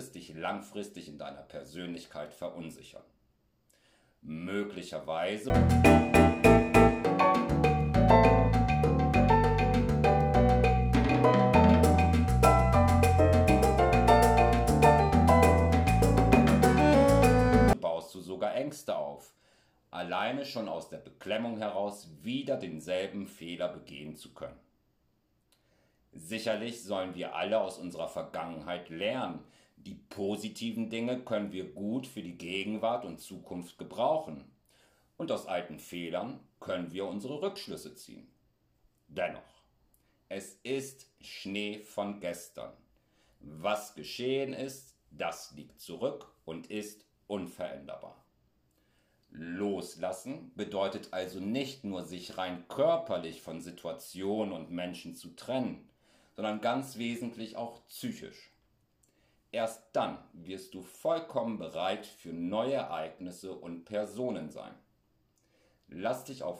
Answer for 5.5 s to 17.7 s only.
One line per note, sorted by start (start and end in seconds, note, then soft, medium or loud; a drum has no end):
5.54 5.82 E1 medium
5.54 cowbell medium
5.54 high conga medium
5.54 low timbale medium
5.54 low agogo medium
5.54 maracas soft
5.69 cowbell medium
5.69 high conga medium
5.69 low agogo medium
5.69 maracas medium
5.84 5.96 E2 loud
5.84 5.94 D4 loud
5.84 5.94 E4 loud
5.84 5.94 G4 loud
5.84 cowbell loud
5.84 high conga loud
5.84 high timbale loud
5.84 claves loud
5.84 maracas loud
6.14 6.26 E2 loud
6.14 6.24 D4 loud
6.14 6.24 E4 loud
6.14 6.24 G4 loud
6.14 cowbell loud
6.14 high conga loud
6.14 high timbale loud
6.14 claves loud
6.14 maracas loud
6.44 6.56 A1 medium
6.44 6.54 E4 loud
6.44 6.54 G4 medium
6.44 6.54 A4 loud
6.44 cowbell loud
6.44 high conga loud
6.44 high timbale loud
6.44 claves loud
6.44 maracas loud
6.74 6.86 A1 medium
6.74 6.84 E4 loud
6.74 6.84 G4 loud
6.74 6.84 A4 loud
6.74 cowbell loud
6.74 high conga loud
6.74 high timbale loud
6.74 claves loud
6.74 maracas loud
7.05 7.49 E3 medium
7.05 7.49 F#3 medium
7.05 7.50 C#4 medium
7.05 cowbell loud
7.05 low agogo medium
7.19 7.29 C#5 medium
7.19 7.29 F#5 medium
7.19 7.29 A5 medium
7.19 7.29 C#6 medium
7.19 high conga soft
7.19 low agogo loud
7.19 claves medium
7.34 cowbell medium
7.34 high conga medium
7.34 low agogo medium
7.49 7.91 D2 medium
7.49 7.63 E3 soft
7.49 7.64 F#3 soft
7.49 7.64 C#4 medium
7.49 cowbell medium
7.64 cowbell loud
7.64 high conga soft
7.64 low conga medium
7.64 low agogo loud
7.64 claves medium
7.80 high conga soft
7.80 low conga medium
7.94 8.63 A1 medium
7.94 8.10 F#4 medium
7.94 8.10 C#5 medium
7.94 8.10 D5 medium
7.94 8.09 F#5 medium
7.94 cowbell medium
7.94 high conga medium
7.94 low timbale medium
7.94 low agogo medium
8.08 8.38 A4 medium
8.08 8.38 C5 medium
8.08 8.38 E5 medium
8.08 8.38 A5 loud
8.08 cowbell medium
8.08 high conga medium
8.08 low agogo medium
8.23 8.44 C3 medium
8.23 8.44 G3 medium
8.23 8.45 B3 medium
8.23 cowbell medium
8.23 low agogo loud
8.23 claves medium
8.40 high conga soft
8.53 cowbell medium
8.53 high conga medium
8.53 low agogo medium
8.68 9.11 D2 medium
8.68 low agogo loud
8.68 claves medium
8.84 9.04 E3 medium
8.84 9.04 F#3 medium
8.84 9.05 C4 medium
8.84 cowbell loud
8.84 high conga soft
8.99 high conga soft
8.99 low agogo medium
9.14 9.83 G1 medium
9.14 9.29 F#4 medium
9.14 9.29 C5 medium
9.14 9.29 D5 medium
9.14 9.29 F#5 medium
9.14 cowbell medium
9.14 high conga medium
9.14 low timbale medium
9.14 low agogo loud
9.14 claves medium
9.29 9.57 A4 medium
9.29 9.57 A5 medium
9.29 high conga medium
9.29 low agogo medium
9.44 cowbell loud
9.44 low agogo medium
9.58 10.60 F#3 medium
9.58 10.60 A3 soft
9.58 10.60 B3 medium
9.58 high conga soft
9.58 low agogo loud
9.58 claves medium
9.74 cowbell medium
9.74 high conga medium
9.74 low agogo medium
9.88 10.30 D2 loud
9.88 cowbell medium
10.04 10.32 G4 medium
10.04 10.32 B4 medium
10.04 10.32 D5 medium
10.04 10.32 G5 medium
10.04 cowbell loud
10.04 high conga soft
10.04 low conga medium
10.04 low agogo loud
10.04 claves medium
10.20 high conga soft
10.20 low conga medium
10.33 11.03 B1 medium
10.33 10.62 F#4 medium
10.33 10.62 B4 medium
10.33 10.62 D5 medium
10.33 10.62 F#5 medium
10.33 cowbell medium
10.33 high conga medium
10.33 low agogo medium
10.49 cowbell medium
10.49 high conga medium
10.49 low agogo medium
10.64 cowbell loud
10.64 high conga soft
10.64 low agogo loud
10.64 claves medium
10.80 high conga soft
10.93 cowbell medium
10.93 high conga loud
10.93 high timbale medium
10.93 low agogo medium
11.04 11.50 B2 medium
11.04 high timbale medium
11.09 11.29 D#3 medium
11.09 11.29 A3 medium
11.09 11.29 C#4 medium
11.09 low agogo loud
11.09 claves medium
11.14 high timbale medium
11.24 11.52 B4 medium
11.24 11.52 D#5 medium
11.24 11.52 F#5 medium
11.24 11.52 B5 loud
11.24 cowbell loud
11.24 high conga soft
11.34 low timbale medium
11.39 high conga soft
11.39 low agogo medium
11.53 12.23 E2 medium
11.53 11.82 A4 medium
11.53 11.82 D#5 medium
11.53 11.82 F#5 medium
11.53 11.82 A5 medium
11.53 cowbell medium
11.53 high conga medium
11.53 low timbale loud
11.53 low agogo loud
11.53 claves medium
11.64 low timbale loud
11.69 high conga medium
11.69 low agogo medium
11.74 low timbale medium
11.83 12.03 F#3 medium
11.83 12.03 G3 medium
11.83 12.04 D4 medium
11.83 cowbell loud
11.83 high conga soft
11.83 low agogo medium
11.83 maracas medium
11.98 high conga soft
11.98 low agogo loud
11.98 claves medium
11.98 maracas soft
12.13 cowbell medium
12.13 high conga loud
12.13 low agogo medium
12.13 maracas soft
12.28 12.70 B1 medium
12.28 cowbell medium
12.28 high conga soft
12.28 maracas medium
12.43 12.57 F#3 soft
12.43 12.57 G3 soft
12.43 12.57 D4 medium
12.43 12.72 E5 medium
12.43 12.72 G5 medium
12.43 12.72 B5 medium
12.43 12.71 E6 loud
12.43 cowbell loud
12.43 high conga soft
12.43 low conga medium
12.43 low agogo loud
12.43 claves medium
12.43 maracas loud
12.59 high conga soft
12.59 low conga medium
12.59 maracas soft
12.73 13.42 F1 medium
12.73 13.01 D5 medium
12.73 13.01 G5 medium
12.73 13.01 B5 medium
12.73 13.01 D6 medium
12.73 cowbell medium
12.73 high conga medium
12.73 low agogo medium
12.73 maracas soft
12.88 cowbell medium
12.88 high conga medium
12.88 low agogo medium
12.88 maracas medium
13.03 cowbell loud
13.03 low agogo loud
13.03 claves medium
13.03 maracas medium
13.18 13.48 D#4 medium
13.18 13.60 A4 medium
13.18 13.60 C5 medium
13.18 13.60 D#5 medium
13.18 high conga soft
13.18 maracas soft
13.33 cowbell medium
13.33 high conga loud
13.33 low agogo medium
13.33 maracas soft
13.48 13.90 C2 medium
13.48 13.91 G3 medium
13.48 13.91 A3 medium
13.48 13.91 D#4 medium
13.48 low agogo loud
13.48 claves medium
13.48 maracas medium
13.63 13.78 G4 medium
13.63 13.78 G5 medium
13.63 cowbell loud
13.63 high conga soft
13.63 maracas loud
13.77 14.06 F4 medium
13.77 14.06 A4 medium
13.77 14.06 C5 medium
13.77 14.06 F5 medium
13.77 high conga soft
13.77 low agogo medium
13.77 maracas soft
13.93 14.62 A#1 medium
13.93 cowbell medium
13.93 high conga medium
13.93 low agogo loud
13.93 claves medium
13.93 maracas soft
14.08 14.50 A4 medium
14.08 14.37 D5 medium
14.08 14.36 F5 medium
14.08 14.50 A5 loud
14.08 high conga medium
14.08 low agogo medium
14.08 maracas medium
14.22 cowbell loud
14.22 high conga soft
14.22 low agogo medium
14.22 maracas loud
14.37 14.80 F4 medium
14.37 14.80 A#4 medium
14.37 14.80 D5 medium
14.37 14.80 F5 medium
14.37 high conga soft
14.37 low agogo loud
14.37 claves medium
14.37 maracas soft
14.52 cowbell medium
14.52 high conga loud
14.52 low agogo medium
14.52 maracas soft
14.68 15.10 D2 loud
14.68 14.88 A3 medium
14.68 14.88 C4 medium
14.68 14.88 D4 medium
14.68 cowbell medium
14.68 high conga soft
14.68 maracas medium
14.82 14.98 A4 medium
14.82 14.98 D5 medium
14.82 14.98 F5 medium
14.82 14.98 A5 loud
14.82 cowbell loud
14.82 high conga soft
14.82 low conga medium
14.82 low agogo loud
14.82 claves medium
14.82 maracas loud
14.98 15.27 G4 medium
14.98 15.26 G5 medium
14.98 high conga soft
14.98 maracas soft
15.12 15.82 E2 loud
15.12 cowbell medium
15.12 high conga medium
15.12 low timbale medium
15.12 low agogo medium
15.12 maracas soft
15.28 15.70 B4 medium
15.28 15.70 E5 medium
15.28 15.70 G5 medium
15.28 15.70 B5 loud
15.28 cowbell medium
15.28 high conga medium
15.28 low agogo medium
15.28 maracas medium
15.43 15.63 G3 medium
15.43 15.63 D4 medium
15.43 15.63 F#4 medium
15.43 cowbell loud
15.43 low agogo loud
15.43 claves medium
15.43 maracas medium
15.58 high conga soft
15.58 maracas soft
15.72 cowbell medium
15.72 high conga loud
15.72 high timbale medium
15.72 low agogo medium
15.72 maracas soft
15.87 16.29 A1 medium
15.87 high conga soft
15.87 high timbale medium
15.87 low agogo loud
15.87 claves medium
15.87 maracas medium
16.02 16.59 G3 medium
16.02 16.60 B3 medium
16.02 16.60 C#4 medium
16.02 cowbell loud
16.02 high conga soft
16.02 maracas loud
16.17 high bongo medium
16.17 high conga soft
16.17 low agogo medium
16.17 maracas soft
16.32 17.02 D2 medium
16.32 cowbell medium
16.32 high bongo loud
16.32 high conga medium
16.32 low timbale medium
16.32 low agogo loud
16.32 claves medium
16.32 maracas soft
16.47 low bongo medium
16.47 high conga medium
16.47 low timbale loud
16.47 low agogo medium
16.47 maracas medium
16.62 16.87 F#3 medium
16.62 16.80 B3 medium
16.62 16.87 F#4 medium
16.62 16.87 F#5 medium
16.62 cowbell loud
16.62 low agogo medium
16.62 maracas medium
16.77 16.95 D4 loud
16.77 high conga soft
16.77 low agogo loud
16.77 claves medium
16.77 maracas soft
16.92 17.17 A3 medium
16.92 17.25 C#4 medium
16.92 17.18 A4 medium
16.92 17.18 B4 medium
16.92 cowbell medium
16.92 high conga loud
16.92 low agogo medium
16.92 maracas soft
17.08 17.50 A1 medium
17.08 cowbell medium
17.08 high conga soft
17.08 maracas medium
17.22 17.47 A3 medium
17.22 17.68 B3 medium
17.22 17.47 A4 medium
17.22 17.47 B4 medium
17.22 cowbell loud
17.22 high conga soft
17.22 low conga medium
17.22 low agogo loud
17.22 claves medium
17.22 maracas loud
17.39 maracas soft
17.52 17.73 A1 medium
17.52 17.65 A3 medium
17.52 17.65 A4 medium
17.52 17.65 B4 medium
17.52 cowbell medium
17.52 high conga medium
17.52 low timbale medium
17.52 low agogo medium
17.52 maracas soft
17.67 17.73 G3 medium
17.67 17.73 A3 medium
17.67 17.73 G4 medium
17.67 17.73 G5 medium
17.67 cowbell medium
17.67 high conga medium
17.67 low agogo medium
17.67 maracas medium